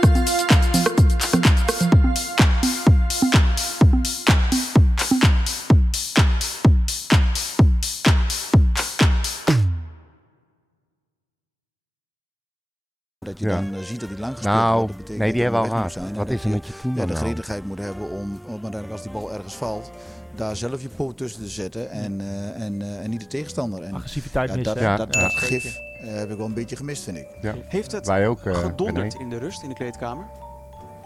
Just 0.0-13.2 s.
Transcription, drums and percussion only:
0.03 kick loud
0.03 cross-stick medium
0.03 closed hi-hat soft
0.03 shaker soft
0.15 closed hi-hat soft
0.15 high conga medium
0.15 shaker soft
0.27 open hi-hat loud
0.27 shaker medium
0.39 closed hi-hat soft
0.39 shaker soft
0.50 kick loud
0.50 cross-stick soft
0.50 clap loud
0.50 closed hi-hat soft
0.50 shaker soft
0.62 closed hi-hat soft
0.62 shaker soft
0.74 open hi-hat medium
0.74 high conga medium
0.74 low conga medium
0.74 shaker medium
0.86 cross-stick medium
0.86 closed hi-hat soft
0.86 shaker soft
0.98 kick loud
0.98 closed hi-hat medium
0.98 shaker soft
1.10 closed hi-hat soft
1.10 shaker soft
1.21 clap soft
1.21 open hi-hat loud
1.21 shaker medium
1.33 cross-stick soft
1.33 closed hi-hat soft
1.33 high conga medium
1.33 low conga medium
1.33 shaker soft
1.45 kick loud
1.45 clap loud
1.45 closed hi-hat soft
1.45 shaker soft
1.57 closed hi-hat soft
1.57 shaker soft
1.69 cross-stick medium
1.69 open hi-hat medium
1.69 shaker medium
1.80 closed hi-hat soft
1.80 low conga medium
1.80 shaker soft
1.92 kick loud
2.04 high conga medium
2.16 open hi-hat loud
2.39 kick loud
2.39 clap loud
2.63 open hi-hat loud
2.63 high conga medium
2.87 kick loud
3.10 open hi-hat loud
3.22 high conga medium
3.34 kick loud
3.34 clap loud
3.57 open hi-hat medium
3.81 kick loud
3.93 high conga medium
4.05 open hi-hat loud
4.28 kick medium
4.28 clap loud
4.52 open hi-hat medium
4.52 high conga medium
4.76 kick loud
4.99 clap soft
4.99 open hi-hat loud
5.11 high conga medium
5.23 kick loud
5.23 clap loud
5.46 open hi-hat medium
5.70 kick loud
5.94 open hi-hat medium
6.17 kick medium
6.17 clap loud
6.41 open hi-hat medium
6.65 kick loud
6.88 open hi-hat medium
7.12 kick medium
7.12 clap loud
7.35 open hi-hat medium
7.59 kick loud
7.83 open hi-hat medium
8.06 kick loud
8.06 clap loud
8.30 open hi-hat medium
8.54 kick loud
8.77 clap soft
8.77 open hi-hat medium
9.01 kick loud
9.01 clap loud
9.24 open hi-hat medium
9.48 snare medium
9.48 floor tom medium

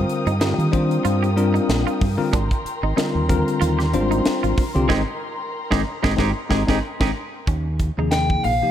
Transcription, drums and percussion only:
0.09 closed hi-hat soft
0.27 closed hi-hat soft
0.41 snare loud
0.41 closed hi-hat medium
0.60 closed hi-hat soft
0.73 kick medium
0.73 closed hi-hat medium
0.91 closed hi-hat soft
1.05 closed hi-hat medium
1.24 closed hi-hat soft
1.38 closed hi-hat medium
1.56 closed hi-hat soft
1.70 snare loud
1.70 closed hi-hat medium
1.88 closed hi-hat soft
2.01 kick medium
2.01 open hi-hat medium
2.33 kick loud
2.33 closed hi-hat medium
2.51 kick medium
2.51 closed hi-hat soft
2.66 closed hi-hat medium
2.98 snare loud
2.98 closed hi-hat medium
3.29 kick medium
3.29 closed hi-hat medium
3.48 closed hi-hat soft
3.62 closed hi-hat medium
3.80 snare soft
3.80 closed hi-hat soft
3.94 closed hi-hat medium
4.12 closed hi-hat soft
4.25 snare loud
4.25 closed hi-hat medium
4.44 closed hi-hat soft
4.58 kick medium
4.58 open hi-hat medium
4.76 closed hi-hat soft
4.90 kick medium
4.90 snare medium
5.72 kick medium
5.72 snare medium
6.04 kick loud
6.04 snare loud
6.18 kick medium
6.18 snare medium
6.51 kick medium
6.51 snare medium
6.69 kick medium
6.69 snare medium
7.01 kick medium
7.01 snare medium
7.47 kick loud
7.47 closed hi-hat medium
7.79 kick medium
7.79 closed hi-hat medium
8.12 snare medium
8.12 closed hi-hat medium
8.30 kick medium
8.44 open hi-hat medium

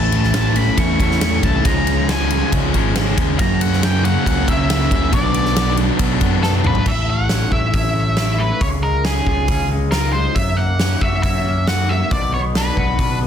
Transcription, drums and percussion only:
0.12 ride medium
0.23 snare soft
0.34 snare loud
0.34 ride loud
0.56 ride medium
0.78 kick medium
0.78 ride medium
1.00 kick medium
1.00 ride medium
1.11 snare soft
1.21 snare loud
1.21 ride loud
1.43 kick medium
1.43 ride medium
1.65 kick loud
1.65 ride medium
1.87 ride medium
2.09 snare loud
2.09 ride loud
2.30 ride medium
2.52 kick medium
2.52 ride loud
2.74 kick medium
2.74 ride medium
2.96 snare medium
2.96 ride loud
3.18 kick medium
3.18 ride medium
3.39 kick loud
3.39 ride loud
3.61 ride medium
3.73 snare soft
3.83 snare loud
3.83 ride medium
4.05 ride medium
4.26 kick medium
4.26 ride loud
4.48 kick medium
4.48 ride medium
4.70 snare loud
4.70 ride medium
4.91 kick medium
4.91 ride medium
5.13 kick loud
5.13 ride medium
5.34 ride medium
5.45 snare soft
5.56 snare loud
5.56 ride loud
5.77 ride medium
5.99 kick medium
5.99 ride loud
6.21 kick medium
6.21 ride medium
6.43 snare medium
6.64 mid tom medium
6.75 floor tom medium
6.86 kick loud
6.86 crash medium
7.29 snare medium
7.29 open hi-hat soft
7.52 kick medium
7.73 kick medium
7.73 open hi-hat soft
8.17 snare medium
8.17 open hi-hat soft
8.61 kick medium
8.61 open hi-hat soft
9.04 snare loud
9.04 open hi-hat soft
9.27 kick medium
9.48 kick loud
9.48 open hi-hat soft
9.92 snare medium
9.92 open hi-hat soft
10.36 kick medium
10.36 open hi-hat soft
10.79 snare medium
10.79 open hi-hat soft
11.01 kick medium
11.23 kick loud
11.23 open hi-hat soft
11.67 snare medium
11.67 open hi-hat soft
12.11 kick medium
12.11 open hi-hat soft
12.55 snare loud
12.55 open hi-hat soft
12.77 kick medium
12.99 kick medium
12.99 open hi-hat soft

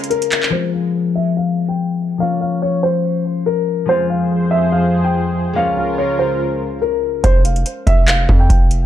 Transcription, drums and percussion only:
0.04 closed hi-hat medium
0.11 closed hi-hat soft
0.22 closed hi-hat medium
0.32 clap loud
0.32 closed hi-hat medium
0.43 clap medium
7.24 kick loud
7.24 closed hi-hat medium
7.45 closed hi-hat medium
7.56 closed hi-hat soft
7.66 closed hi-hat medium
7.87 kick loud
7.87 closed hi-hat medium
8.08 clap loud
8.08 closed hi-hat medium
8.29 kick loud
8.50 kick loud
8.50 closed hi-hat medium
8.71 closed hi-hat medium

